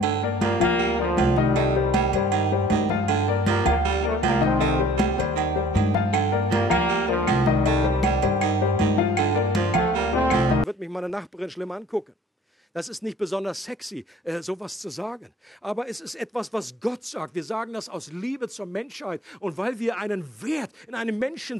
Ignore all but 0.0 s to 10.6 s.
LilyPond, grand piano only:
\new Staff \with { instrumentName = "Grand piano" } { \time 4/4 \key g \minor \tempo 4 = 158 r8 <bes bes' d''>4 <f f' f''>4 <bes bes' d''>4 <ees ees' ees''>8 | <ees ees' ees''>8 <g g' c''>4 <g g' c''>4 <g g' c''>4 <f f' f''>8~ | <f f' f''>8 <bes bes' d''>4 <f f' f''>4 <bes bes' d''>4 <ees ees' ees''>8 | <ees ees' ees''>8 <g g' c''>4 <g g' c''>4 <g g' c''>4 <f f' f''>8~ |
<f f' f''>8 <bes bes' d''>4 <f f' f''>4 <bes bes' d''>4 <ees ees' ees''>8 | <ees ees' ees''>8 <g g' c''>4 <g g' c''>4 <g g' c''>4 <f f' f''>8~ | <f f' f''>8 <bes bes' d''>4 <f f' f''>4 <bes, g' d''>4 <ees ees' ees''>8 | }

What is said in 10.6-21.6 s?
wird mich meine Nachbarin schlimm angucken. Das ist nicht besonders sexy, äh, sowas zu sagen. Aber es ist etwas, was Gott sagt. Wir sagen das aus Liebe zur Menschheit und weil wir einen Wert in einem Menschen